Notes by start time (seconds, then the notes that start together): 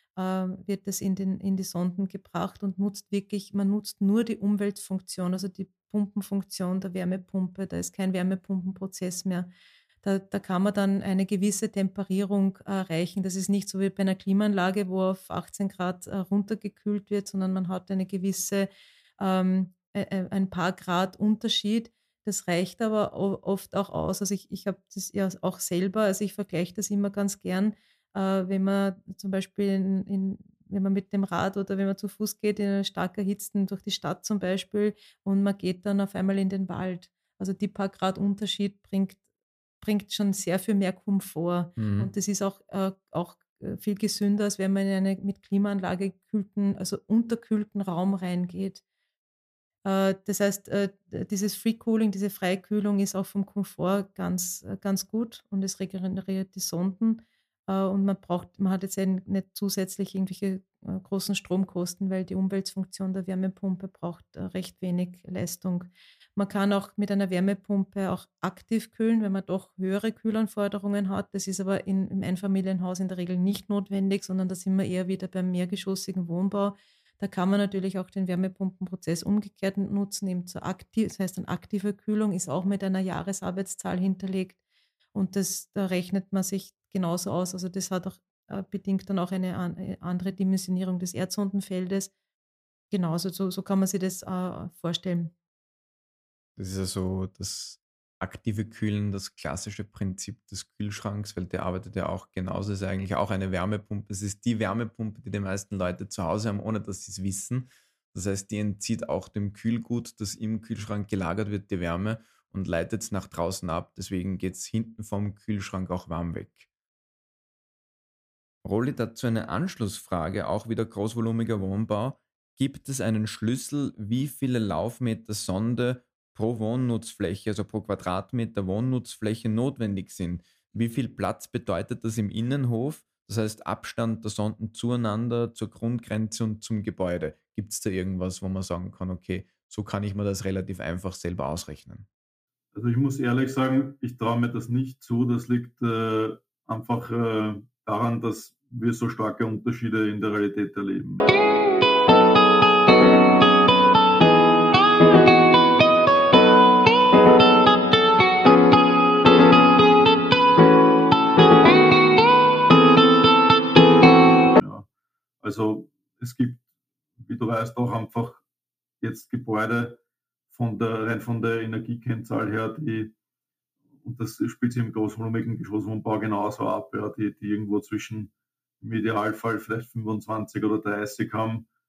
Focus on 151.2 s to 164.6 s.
Already playing: G#3 C#4 E4 F#4 B4
151.29 G#4
151.72 F#4
151.82 B4
152.08 F#3 B3 D#4 A4
152.35 G#4
152.62 G#4
152.87 F#3 B3 D#4 F#4 A4
153.01 F#3 B3 C#4 A4
153.08 D#4
153.42 G#4
153.68 B4
153.95 A4
154.20 E3 B3 D#4 G#4
154.74 G#4
155.00 E3 B3 D#4 G#4
155.13 E3 B3 D#4 F#4
155.17 F#4
155.28 F#4
155.54 B4
155.81 D#5
156.07 C#5
156.33 F#3 B3 D#4 A4 B4
156.87 B4
157.12 F#3 B3 D#4 G#4
157.26 F#3 B3 D#4 A4
157.40 A4
157.67 G#4
157.93 A4
158.20 F#4
158.45 F3 B3 C#4 G#4
158.73 G#4
159.25 F3 B3 C#4 G#4 A4
159.38 F3 B3 C#4 G#4
159.53 G#4
159.79 G#4
160.06 A4
160.32 B4
160.57 E3 A3 C#4 F#4
161.12 A4
161.37 E3 A3 C#4 F#4 G#4
161.50 E3 A3 C#4 F#4
161.64 D#3 A3 B3 F#4
161.92 F#4
162.18 B4
162.70 E3 B3 C4 G#4 A4
162.97 A4
163.24 A4
163.50 A4
163.76 E3 B3 C4 G#4 A4
164.02 E3 B3 C4 F#4 A4
164.55 F#3 B3 D#4 A4